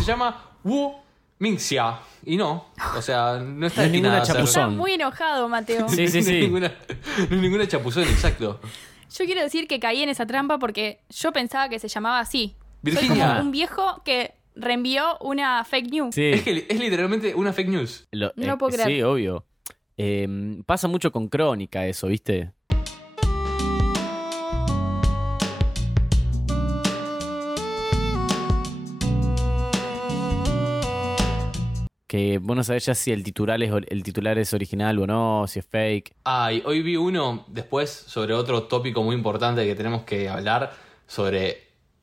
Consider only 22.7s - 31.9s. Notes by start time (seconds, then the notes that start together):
Already playing: D#4
22.72 kick
22.86 closed hi-hat
23.18 A4
23.23 C#2 G4, kick, closed hi-hat
23.45 snare
23.58 E3 G3 B3 C#4, closed hi-hat
23.80 kick
23.95 E4, snare, closed hi-hat
24.32 closed hi-hat
24.52 B1
24.67 F#1 E3 G3 A#3 C#4, closed hi-hat
25.03 G1, kick, closed hi-hat
25.40 snare, closed hi-hat
25.61 kick
25.76 A#1, closed hi-hat
25.97 kick
26.12 B1, kick, closed hi-hat, maracas
26.33 high conga, maracas
26.47 D3 F#3 A3 C#4 D4, closed hi-hat, maracas
26.69 maracas
26.83 snare, closed hi-hat, maracas
27.05 maracas
27.20 closed hi-hat, low conga, maracas
27.41 maracas
27.57 A4, closed hi-hat, high conga, low conga, maracas
27.77 muted upright bass stroke, maracas
27.92 A1 D3 F#3 A3 B3, kick, closed hi-hat, maracas
28.14 F#4, high conga, maracas
28.28 snare, closed hi-hat, maracas
28.50 kick, maracas
28.65 closed hi-hat, low conga, maracas
28.86 maracas
29.01 B1 D3 F#3 A3 B3 C#4, closed hi-hat, maracas
29.22 high conga, maracas
29.37 closed hi-hat, high conga, maracas
29.58 maracas
29.73 snare, closed hi-hat, maracas
29.95 high conga, maracas
30.09 D3 F#3 A3 C#4, open hi-hat, low conga, maracas
30.30 F#2, maracas
30.45 B2 D4, closed hi-hat, high conga, low conga, maracas
30.66 maracas
30.82 F#2 B3, closed hi-hat, maracas
31.03 high conga, maracas
31.18 A1, snare, closed hi-hat, maracas
31.40 maracas
31.54 A#1, closed hi-hat, low conga, maracas
31.75 maracas